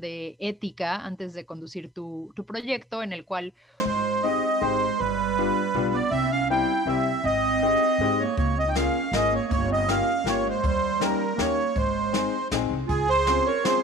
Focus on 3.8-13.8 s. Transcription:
3.85 upright bass G#1, clarinet G#3, accordion C5
4.23 upright piano G#3 C4 D#4 G4, clarinet C4, accordion D#5
4.61 upright bass G#1, upright piano G#3 C4 D#4 G4, clarinet G#3, accordion C5
4.98 upright bass G1, clarinet G3, accordion B4
5.38 upright piano G3 B3 D4 F4
5.74 upright bass B1, upright piano G3 B3 D4 F4
5.94 clarinet B3, accordion D5
6.11 upright bass C2, clarinet C4, accordion E5
6.32 clarinet C#4, accordion F5
6.50 upright piano G3 C4 E4 G4, clarinet E4, accordion G5
6.86 upright bass C2, upright piano G3 C4 E4 G4, clarinet C4, accordion E5
7.24 upright bass G#1, clarinet C4, accordion D#5
7.62 upright piano G#3 C4 D#4 G4
7.98 upright bass G#2, upright piano G#3 C4 D#4 G4
8.20 clarinet A#3, accordion C#5
8.36 upright bass C#2, clarinet A#3, accordion C#5, kick, closed hi-hat
8.57 clarinet C4, accordion D#5
8.67 clarinet D#4, accordion G5
8.75 upright piano A#3 C#4 F4 G#4, clarinet C#4, accordion F5, snare, closed hi-hat
9.11 upright bass G#1, clarinet A#3, accordion D#5, snare
9.15 upright piano A#3 C#4 F4 G#4
9.32 clarinet A#3, accordion C#5
9.48 upright bass G1, clarinet A#3, kick, closed hi-hat
9.52 accordion C#5
9.69 clarinet C4, accordion D#5
9.87 upright piano A#3 C#4 F4 G4, clarinet C#4, snare, closed hi-hat
9.91 accordion F5
10.24 upright bass G1, upright piano A#3 C#4 F4 G4, clarinet A#3, snare, closed hi-hat
10.28 accordion C#5
10.46 clarinet G#3, accordion C5
10.62 upright bass D#2, clarinet G3, kick, closed hi-hat
10.67 accordion C5
10.99 clarinet G3, upright piano A#3 C#4 D#4 G4, snare, closed hi-hat
11.03 accordion A#4
11.35 upright bass D#2, clarinet A#3, upright piano A#3 C#4 D#4 G4, snare, closed hi-hat
11.41 accordion C#5
11.75 upright bass G#1, clarinet G#3, accordion C5, kick, closed hi-hat
12.13 upright piano G#3 C4 D#4 G#4, snare, closed hi-hat
12.51 upright bass A#1, upright piano G#3 C4 D#4 G#4, snare, closed hi-hat
12.71 upright bass C2
12.86 upright bass C#2, clarinet F4, accordion G#4, kick, closed hi-hat
13.08 clarinet G#4, accordion C5
13.26 upright piano C4 C#4 F4 G#4, snare, closed hi-hat
13.46 clarinet A#4, accordion C#5
13.64 upright piano C4 C#4 F4 G#4, clarinet G#4, accordion C5, snare, closed hi-hat

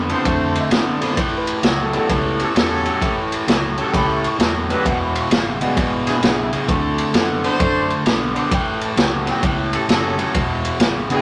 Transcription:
Already playing: fingered electric bass F2
0.08 overdriven electric guitar D3 B3, upright piano F3 A3 C4 E4, horn section D4 C5, ride
0.14 upright piano A5
0.25 fingered electric bass F2, overdriven electric guitar D3 A3, kick, ride
0.55 upright piano D#5, ride
0.61 upright piano E5
0.70 fingered electric bass A2, overdriven electric guitar D3 B3, upright piano F3 A3 C4 E4, snare, ride
0.92 upright piano D5
1.01 overdriven electric guitar D3 B3, horn section D4 F4 C5, snare, ride
1.17 fingered electric bass A1, overdriven electric guitar A2 E3, kick, ride
1.37 upright piano B4
1.47 ride
1.62 fingered electric bass C#2, overdriven electric guitar A2 F#3, snare, ride
1.67 upright piano C#5
1.82 upright piano A4
1.92 overdriven electric guitar A2 F#3, upright piano G3 B3 C#4 E4, ride
1.97 upright piano A4
2.09 fingered electric bass C#2, overdriven electric guitar A2 E3, kick, ride
2.39 horn section C#4 G4 A4, ride
2.55 fingered electric bass E2, overdriven electric guitar A2 F#3, horn section C#4 G4 A4, snare, ride
2.85 overdriven electric guitar A2 F#3, ride
3.01 fingered electric bass A1, overdriven electric guitar A2 E3, kick, ride
3.32 ride
3.47 fingered electric bass C#2, overdriven electric guitar A2 F#3, snare, ride
3.77 overdriven electric guitar A2 F#3, horn section C#4 G4 A4, ride
3.91 fingered electric bass C#2, overdriven electric guitar A2 E3, upright piano G5 A#5, kick, snare, ride
3.96 upright piano B5
4.12 upright piano E5 C#6
4.24 upright piano C#6, ride
4.39 fingered electric bass E2, overdriven electric guitar A2 F#3, snare, ride
4.69 overdriven electric guitar A2 F#3, upright piano G#3 B3 D4 F#4, horn section C#4 G4 B4, ride
4.85 fingered electric bass E1, overdriven electric guitar E2 B2, kick, ride
4.89 upright piano F#5
5.04 upright piano B5
5.15 upright piano C6, ride
5.20 upright piano C#6
5.30 fingered electric bass G#1, overdriven electric guitar E2 C#3, snare, ride
5.61 overdriven electric guitar E2 C#3, upright piano G#3 B3 D4 F#4, ride
5.77 fingered electric bass G#1, overdriven electric guitar E2 B2, kick, ride
6.06 horn section D4 E4 G#4, snare, ride
6.11 upright piano B5
6.22 fingered electric bass B1, overdriven electric guitar E2 C#3, horn section D4 E4 G#4, snare, ride
6.26 upright piano F#5
6.42 upright piano E5
6.53 overdriven electric guitar E2 C#3, ride
6.68 fingered electric bass D2, overdriven electric guitar D3 A3, upright piano A3 C4 E4 F#4, kick, ride
6.98 ride
7.14 fingered electric bass F#2, overdriven electric guitar D3 B3, upright piano A3 C4 E4 A4, snare, ride
7.43 overdriven electric guitar D3 B3, horn section D4 F#4 C5, ride
7.60 fingered electric bass F#2, overdriven electric guitar D3 A3, kick, ride
7.90 ride
8.06 fingered electric bass B1, overdriven electric guitar D3 B3, snare, ride
8.35 overdriven electric guitar D3 B3, horn section D4 F#4 C5, ride
8.39 upright piano D6
8.51 fingered electric bass A1, overdriven electric guitar A2 E3, upright piano G5, kick, ride
8.81 upright piano A5, ride
8.97 fingered electric bass C#2, overdriven electric guitar A2 F#3, upright piano B3 C#4 E4 G4, snare, ride
9.26 overdriven electric guitar A2 F#3, snare, ride
9.30 upright piano G5
9.42 fingered electric bass C#2, overdriven electric guitar A2 E3, kick, ride
9.72 horn section C#4 G4 A4, ride
9.88 fingered electric bass F#1, overdriven electric guitar A2 F#3, horn section C#4 G4 A4, upright piano A5, snare, ride
10.07 upright piano C#5 A5
10.18 overdriven electric guitar A2 F#3, ride
10.34 fingered electric bass E1, overdriven electric guitar E2 B2, kick, ride
10.65 ride
10.80 fingered electric bass G#1, overdriven electric guitar E2 C#3, snare, ride
11.10 overdriven electric guitar E2 C#3, upright piano B3 D4 F#4 G#4 F#5, horn section D4 E4 G#4, ride
11.15 upright piano G5

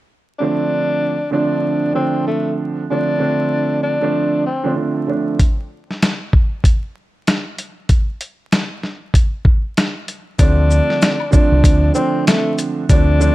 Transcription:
0.39 grand piano D3 F3 A3 C4 D4, tenor saxophone D4
1.31 grand piano D3 F3 A3 C4 D4, tenor saxophone D4
1.93 grand piano D3 F3 A3 C4 D4, tenor saxophone C4
2.27 tenor saxophone A3
2.90 grand piano D3 F3 A3 C4 D4, tenor saxophone D4
3.19 grand piano D3 F3 A3 C4 D4
3.83 tenor saxophone D4
4.01 grand piano D3 F3 A3 C4 D4
4.46 tenor saxophone C4
4.64 grand piano D3 F3 A3 C4 D4
4.75 grand piano D3 F3 A3 C4 D4
5.07 grand piano D3 F3 A3 C4 D4
5.39 kick, closed hi-hat
5.91 snare
6.02 snare, closed hi-hat
6.33 kick
6.64 kick, closed hi-hat
7.27 snare, closed hi-hat
7.58 closed hi-hat
7.89 kick, closed hi-hat
8.21 closed hi-hat
8.52 snare, closed hi-hat
8.83 snare
9.14 kick, closed hi-hat
9.45 kick
9.77 snare, closed hi-hat
10.08 closed hi-hat
10.39 fingered electric bass D2, grand piano D3 F3 A3 C4 D4, tenor saxophone D4, kick, closed hi-hat, maracas
10.71 shaker, maracas
10.90 snare
11.02 snare, closed hi-hat, maracas
11.20 high woodblock
11.31 grand piano D3 F3 A3 C4 D4, tenor saxophone D4, kick, maracas, shaker
11.52 fingered electric bass C2
11.64 fingered electric bass D2, kick, closed hi-hat, maracas
11.94 grand piano D3 F3 A3 C4 D4, tenor saxophone C4, shaker, maracas
12.27 tenor saxophone A3, snare, closed hi-hat, maracas
12.59 closed hi-hat, shaker, maracas
12.89 fingered electric bass D2, grand piano D3 F3 A3 C4 D4, tenor saxophone D4, kick, closed hi-hat, maracas
13.19 grand piano D3 F3 A3 C4 D4, shaker, maracas

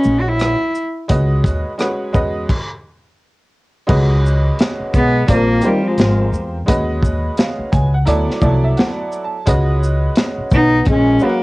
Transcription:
Already playing: upright piano G#3 C#4 F#4 B4 D#5, cello C#4
0.03 upright bass A#1, shaker
0.20 cello F#4
0.28 cello E4
0.39 cross-stick, closed hi-hat
0.75 shaker
1.08 upright bass C#2, upright piano G#3 C#4 F#4 B4 D#5, kick, closed hi-hat
1.44 upright bass D#2, kick, closed hi-hat, shaker
1.78 upright piano G#3 C#4 F#4 B4 C#5, cross-stick, closed hi-hat
2.13 upright bass E2, upright piano G#3 C#4 F#4 B4 D#5, kick, shaker
2.49 kick, crash
3.87 upright bass C#2, upright piano G#3 C#4 F#4 B4 D#5, kick, crash
4.26 shaker
4.59 snare, closed hi-hat
4.80 muted upright bass stroke
4.94 upright bass B1, trombone G#3, cello B3, kick, closed hi-hat, shaker
5.26 upright bass A#1, trombone F3, upright piano G3 C4 F4 A#4 D5, kick, closed hi-hat
5.31 cello A#3
5.62 trombone D#3, upright piano C4 F4 G4 A#4 C5, closed hi-hat, shaker
5.66 cello G3
5.84 trombone F3, cello G#3
5.98 upright bass G#1, snare, closed hi-hat
6.32 upright bass E2, shaker
6.66 upright bass D#2, upright piano G#3 C#4 F#4 B4 D#5, kick, closed hi-hat
7.03 kick, shaker
7.37 upright piano F5, snare, closed hi-hat
7.59 muted upright bass stroke
7.72 upright bass C#2, upright piano G#5, kick, closed hi-hat, shaker
7.94 upright piano F#5
8.05 upright bass D2, upright piano F#3 B3 E4 A4 D5, closed hi-hat
8.28 muted upright bass stroke, snare
8.41 upright bass C2, upright piano F3 B3 E4 A4 D5, kick, shaker
8.48 upright piano F#3
8.64 upright piano E5
8.77 upright piano F#5, snare, closed hi-hat
9.12 shaker
9.24 upright piano A5
9.46 upright bass C#2, upright piano G#3 C#4 F#4 B4 D#5, kick, closed hi-hat
9.83 shaker
10.15 snare, closed hi-hat
10.38 muted upright bass stroke
10.51 upright bass B1, trombone B3, cello D#4, kick, shaker
10.85 upright bass A#1, trombone G#3, kick, closed hi-hat
10.90 cello C#4
11.19 upright piano G#3 C#4 F#4 B4 F5, shaker
11.24 trombone F#3, cello A#3
11.29 upright piano F#5

